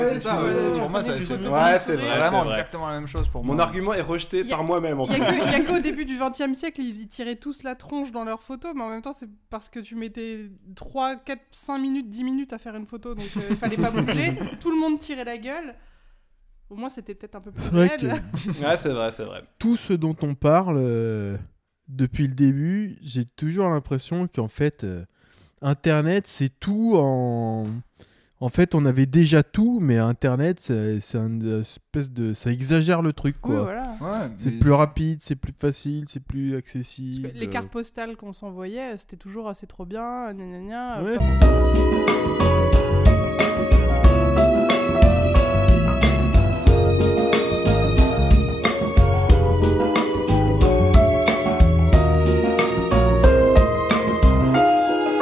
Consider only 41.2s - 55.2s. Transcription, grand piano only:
41.20 41.44 E5 loud
41.42 42.43 D#5 medium
42.40 43.08 C#5 medium
43.06 43.37 D#5 medium
43.39 44.06 D#5 medium
44.04 44.38 C#5 medium
44.37 44.71 E5 medium
44.69 44.97 C#5 medium
44.95 45.02 E5 medium
45.03 45.37 D5 medium
45.34 46.30 C#5 medium
50.94 51.96 E5 medium
51.94 52.95 D#5 medium
52.91 53.25 C#5 medium
53.24 53.58 C5 medium
53.56 54.58 D#5 loud
54.54 55.22 F5 loud

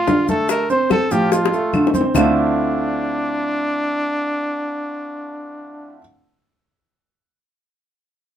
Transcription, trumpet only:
0.00 0.27 F4 medium
0.30 0.49 A4 medium
0.50 0.69 A#4 medium
0.71 0.90 C5 medium
0.92 1.13 A4 medium
1.12 1.32 G4 medium
1.32 1.90 F4 medium
2.15 5.99 D4 medium

